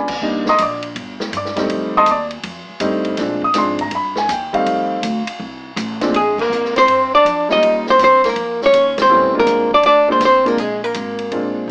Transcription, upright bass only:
0.00 0.21 C#2 loud
0.21 0.58 C2 medium
0.59 0.95 A#1 medium
0.96 1.32 G1 medium
1.33 1.69 G2 loud
1.70 2.06 F2 medium
2.06 2.43 D#2 medium
2.43 2.67 F2 medium
2.69 muted upright bass stroke soft
2.80 3.17 G2 loud
3.18 3.54 A#2 medium
3.54 3.91 G#2 medium
3.91 4.28 G2 medium
4.29 4.65 D#2 loud
4.66 5.02 F2 medium
5.03 5.26 D2 loud
5.28 muted upright bass stroke soft
5.40 5.76 C2 medium
5.76 6.13 A1 loud
6.14 6.49 A#1 medium
6.50 6.86 C2 medium
6.88 7.24 G2 medium
7.25 7.61 F2 medium
7.62 7.98 D#2 medium
7.99 8.35 G2 medium
8.36 8.72 F2 medium
8.73 9.08 D#2 loud
9.09 9.32 A#1 medium
9.33 muted upright bass stroke soft
9.47 9.83 C2 medium
9.83 10.20 D2 medium
10.20 10.57 C2 medium
10.57 10.94 A#1 medium
10.95 11.31 G#1 medium
11.32 11.67 A#1 medium
11.67 11.71 D2 medium

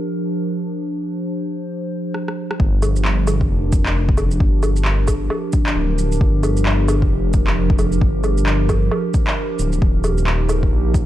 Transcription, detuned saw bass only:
2.60 3.49 G1 medium
3.50 4.16 F1 loud
4.17 4.39 F1 loud
4.41 5.29 G1 medium
5.76 6.20 D1 medium
6.21 7.10 G1 medium
7.11 7.77 F1 medium
7.79 8.00 F1 loud
8.02 8.90 G1 medium
9.59 9.80 D1 medium
9.82 10.71 D#1 medium
10.71 11.06 A#1 loud

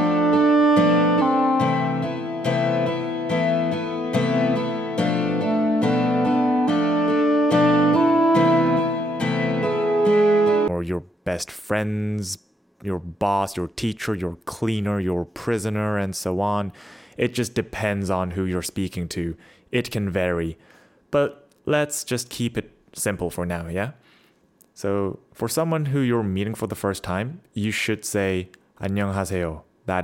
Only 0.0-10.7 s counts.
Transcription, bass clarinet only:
0.00 1.23 D4 medium
1.21 2.04 C4 medium
5.42 5.84 A3 medium
5.82 6.69 B3 medium
6.68 7.51 D4 medium
7.52 7.97 D4 medium
7.95 9.21 E4 loud
9.62 10.68 G#4 loud

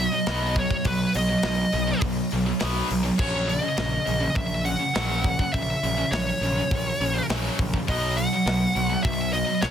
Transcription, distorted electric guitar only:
0.00 0.11 B2 medium
0.00 0.11 F#3 medium
0.12 0.26 B2 medium
0.12 0.26 F#3 medium
0.27 0.55 B2 loud
0.27 0.55 F#3 loud
0.27 0.55 B3 loud
0.57 0.71 B2 medium
0.57 0.70 F#3 medium
0.71 0.84 B2 medium
0.71 0.85 F#3 medium
0.86 1.12 B2 medium
0.86 1.12 F#3 medium
1.15 1.29 B2 medium
1.15 1.29 F#3 medium
1.30 1.43 B2 medium
1.30 1.44 F#3 medium
1.44 1.71 B2 medium
1.44 1.71 F#3 medium
1.73 1.87 B2 medium
1.73 1.86 F#3 medium
1.87 2.00 B2 medium
1.87 2.01 F#3 medium
2.01 2.28 B2 medium
2.01 2.29 F#3 medium
2.32 2.45 B2 medium
2.32 2.45 F#3 medium
2.46 2.58 B2 medium
2.46 2.59 F#3 medium
2.60 2.88 B2 medium
2.60 2.87 F#3 medium
2.60 2.89 B3 loud
2.88 3.02 B2 medium
2.88 3.02 F#3 medium
3.03 3.18 B2 medium
3.03 3.18 F#3 medium
3.18 3.46 F#2 loud
3.18 3.46 C#3 loud
3.18 3.47 F#3 loud
3.47 3.61 F#2 medium
3.47 3.61 C#3 medium
3.62 3.75 F#2 medium
3.62 3.76 C#3 medium
3.77 4.04 F#2 medium
3.77 4.04 C#3 medium
4.06 4.20 F#2 medium
4.06 4.19 C#3 medium
4.20 4.34 F#2 medium
4.20 4.35 C#3 loud
4.35 4.63 F#2 medium
4.35 4.63 C#3 medium
4.65 4.79 F#2 medium
4.65 4.79 C#3 medium
4.80 4.93 F#2 medium
4.80 4.95 C#3 medium
4.94 5.23 F#2 medium
4.94 5.23 C#3 medium
4.94 5.24 F#3 loud
5.24 5.38 F#2 medium
5.24 5.38 C#3 medium
5.39 5.52 F#2 medium
5.39 5.53 C#3 medium
5.54 5.80 F#2 medium
5.54 5.81 C#3 medium
5.84 5.97 F#2 medium
5.84 5.96 C#3 medium
5.98 6.12 F#2 medium
5.98 6.12 C#3 loud
6.13 6.39 F#2 medium
6.13 6.39 C#3 medium
6.43 6.56 F#2 medium
6.43 6.56 C#3 medium
6.57 6.70 F#2 medium
6.57 6.71 C#3 medium
6.72 6.98 F#2 medium
6.72 6.98 C#3 medium
7.01 7.14 F#2 medium
7.01 7.14 C#3 medium
7.15 7.28 F#2 medium
7.15 7.29 C#3 medium
7.29 7.57 F#2 medium
7.29 7.57 C#3 loud
7.29 7.58 F#3 loud
7.59 7.72 F#2 medium
7.59 7.72 C#3 medium
7.73 7.87 F#2 medium
7.73 7.88 C#3 medium
7.87 8.15 B2 loud
7.87 8.15 F#3 loud
7.87 8.16 B3 loud
8.17 8.31 B2 medium
8.17 8.32 F#3 medium
8.32 8.45 B2 medium
8.32 8.45 F#3 medium
8.46 8.72 B2 medium
8.46 8.73 F#3 loud
8.75 8.89 B2 medium
8.75 8.88 F#3 medium
8.90 9.03 B2 medium
8.90 9.03 F#3 medium
9.04 9.31 B2 medium
9.04 9.31 F#3 medium
9.33 9.46 B2 medium
9.33 9.46 F#3 medium
9.47 9.61 B2 medium
9.47 9.62 F#3 medium
9.62 9.71 B2 medium
9.62 9.71 F#3 loud
9.62 9.71 B3 medium

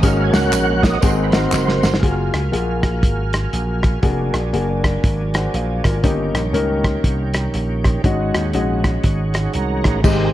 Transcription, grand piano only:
0.03 0.79 G#2 medium
0.03 0.69 C#4 medium
0.03 0.69 D#4 medium
0.03 0.69 F#4 medium
0.03 0.70 G#4 medium
1.02 1.79 G#2 medium
1.02 1.27 C4 medium
1.02 1.27 D#4 medium
1.02 1.27 F#4 medium
1.02 1.27 G#4 medium
1.33 1.80 C4 medium
1.33 1.81 D#4 medium
1.33 1.81 F#4 medium
1.33 1.81 A#4 medium
2.03 2.39 A#3 medium
2.03 2.39 F4 medium
2.03 2.39 F#4 medium
2.03 2.39 G#4 medium
2.52 3.19 A#3 medium
2.52 3.19 F4 medium
2.52 3.19 F#4 medium
2.52 3.19 G#4 medium
4.02 4.39 A#3 medium
4.02 4.39 D4 medium
4.02 4.39 F#4 medium
4.02 4.39 G#4 medium
4.53 5.20 A#3 medium
4.53 5.20 D4 medium
4.53 5.20 F#4 medium
4.53 5.20 G#4 medium
5.35 5.53 C5 medium
5.35 5.53 F#5 medium
5.54 5.83 C5 soft
5.54 5.83 F5 medium
5.85 6.32 F4 soft
5.85 6.32 A#4 medium
6.03 6.80 G2 medium
6.03 6.39 A#3 medium
6.03 6.40 C#4 medium
6.03 6.40 D#4 medium
6.03 6.40 G4 medium
6.53 7.20 A#3 medium
6.53 7.20 C#4 medium
6.53 7.20 D#4 medium
6.53 7.21 A#4 medium
8.04 8.81 G#2 medium
8.04 8.40 G#3 medium
8.04 8.40 C#4 medium
8.04 8.40 D#4 medium
8.04 8.40 F#4 medium
8.54 9.21 G#3 medium
8.54 9.21 C#4 medium
8.54 9.21 D#4 medium
8.54 9.21 F#4 medium
10.04 10.33 G#2 medium
10.04 10.33 G#3 medium
10.04 10.33 A#3 medium
10.04 10.33 C4 medium
10.04 10.33 D#4 medium
10.04 10.33 G4 medium

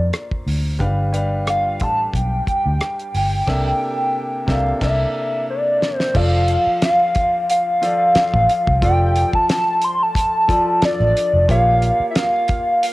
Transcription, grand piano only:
0.00 0.82 A#3 medium
0.00 0.81 F4 medium
0.00 0.82 A4 medium
0.00 0.82 C5 medium
0.00 0.82 D5 medium
0.79 1.01 G3 medium
0.79 1.01 D4 medium
0.79 1.02 B4 medium
0.79 1.02 F5 medium
1.13 1.97 G3 medium
1.13 1.97 D4 medium
1.13 1.98 B4 medium
1.13 1.98 F5 medium
3.47 3.70 C3 medium
3.47 3.71 A#3 medium
3.47 3.71 D4 medium
3.47 3.71 A4 medium
3.47 3.71 E5 medium
4.47 4.70 C3 medium
4.47 4.71 A#3 medium
4.47 4.71 D4 medium
4.47 4.71 A4 medium
4.47 4.72 E5 medium
4.81 5.04 C3 medium
4.81 5.05 A#3 medium
4.81 5.05 D4 medium
4.81 5.05 A4 medium
4.81 5.05 E5 medium
6.14 6.99 F3 medium
6.14 6.99 F4 medium
6.14 6.99 A4 medium
6.14 6.99 D5 medium
7.82 8.44 F3 medium
7.82 8.44 F4 medium
7.82 8.45 A4 medium
7.82 8.45 D5 medium
8.82 9.66 F3 medium
8.82 9.66 F4 medium
8.82 9.66 A4 medium
8.82 9.67 D5 medium
10.48 11.11 F3 medium
10.48 11.11 F4 medium
10.48 11.11 A4 medium
10.48 11.11 D5 medium
11.48 12.32 A#3 medium
11.48 12.32 F4 medium
11.48 12.33 G4 medium
11.48 12.33 C#5 medium

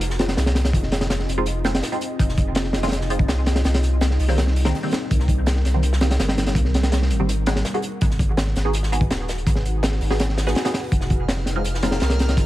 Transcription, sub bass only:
0.00 0.36 F1 loud
0.37 0.72 C2 medium
0.73 1.27 F1 loud
1.28 1.82 F1 loud
2.19 2.73 F1 loud
2.74 3.27 F1 loud
3.29 3.63 C2 medium
3.65 4.18 C2 loud
4.19 4.73 C2 loud
5.11 5.64 C2 loud
5.65 6.18 C2 loud
6.19 6.54 G1 medium
6.55 7.12 C2 loud
7.10 7.63 G#1 loud
8.02 8.55 G#1 loud
8.56 9.09 G#1 loud
9.10 9.45 D#1 medium
9.47 10.00 G#1 loud
10.01 10.54 G#1 loud
10.92 11.45 F1 loud
11.47 12.00 F1 loud
12.01 12.36 C2 medium
12.37 12.45 F1 loud

